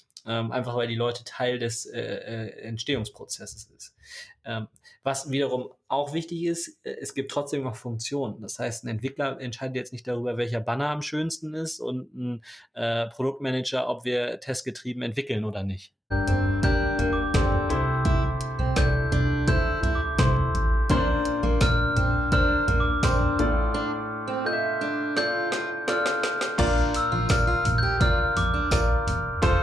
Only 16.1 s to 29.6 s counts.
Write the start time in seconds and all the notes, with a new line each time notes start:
Already playing: G1 G2 D4 G4 A#4 G6
16.27 G1 C4, closed hi-hat, floor tom
16.63 D4 G4 A#4 G6, kick, closed hi-hat
16.99 G1 A#3, closed hi-hat, floor tom
17.13 D6
17.34 G1 C4 D4 G4 A4 C6, kick, snare, closed hi-hat
17.52 floor tom
17.69 C2 C3 E4 A4 C5, closed hi-hat
18.05 E4, kick, closed hi-hat
18.41 closed hi-hat
18.59 C2 C4
18.76 C2 E4 A4 D5 G6, kick, snare, closed hi-hat
19.12 C2 D4, closed hi-hat, floor tom
19.47 E4 A4 C5 G6, kick, closed hi-hat
19.83 C2 E4, closed hi-hat, floor tom
19.95 D6
20.18 C2 E4 A4 C5 C6, kick, snare, closed hi-hat
20.36 floor tom
20.54 A1, closed hi-hat
20.89 A#1 A#2 C#4 D4 A#4 C5, kick, closed hi-hat
20.96 D4
21.25 closed hi-hat
21.43 A#1 A#3
21.60 A#1 D4 A#4 D5 F6, kick, snare, closed hi-hat, tambourine
21.96 A#1 C4, closed hi-hat, floor tom
22.32 D4 A#4 C5 F6, kick, closed hi-hat
22.68 A#1 A#3, closed hi-hat, floor tom
22.80 D6
23.03 A#1 C4 D4 A#4 C5 C6, kick, snare, closed hi-hat, tambourine
23.21 floor tom
23.39 A1 A2 F4 A4 D5, closed hi-hat
23.74 D4
24.28 C4
24.45 F4 A4 D#5 G6
24.53 E5
24.81 D4
25.16 F4 A4 D5 G6, snare
25.52 F4, snare
25.87 F4 A4 D5 F6, snare
26.06 snare
26.23 snare
26.41 snare
26.58 A#1 A#2 D4 F4 A#4 D5, kick, open hi-hat, crash
26.94 E6, open hi-hat
27.12 A#1 F4
27.29 A#1 F4 A#4 D5 F6, kick, snare, open hi-hat, tambourine
27.47 F4
27.65 A#1, floor tom, open hi-hat
27.78 G6
27.83 G4
28.00 F4 A#4 D5 F6, kick, open hi-hat
28.36 A#1 D6, floor tom, open hi-hat
28.54 D4
28.71 A#1 F4 A#4 D5, kick, snare, open hi-hat, tambourine
29.07 E1, floor tom, open hi-hat
29.42 F1 F4 A4 C5, kick, open hi-hat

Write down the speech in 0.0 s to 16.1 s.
ähm, einfach weil die Leute Teil des äh, äh, Entstehungsprozesses ist. Ähm, was wiederum auch wichtig ist, äh, es gibt trotzdem noch Funktionen. Das heißt, ein Entwickler entscheidet jetzt nicht darüber, welcher Banner am schönsten ist und ein äh, Produktmanager, ob wir testgetrieben entwickeln oder nicht.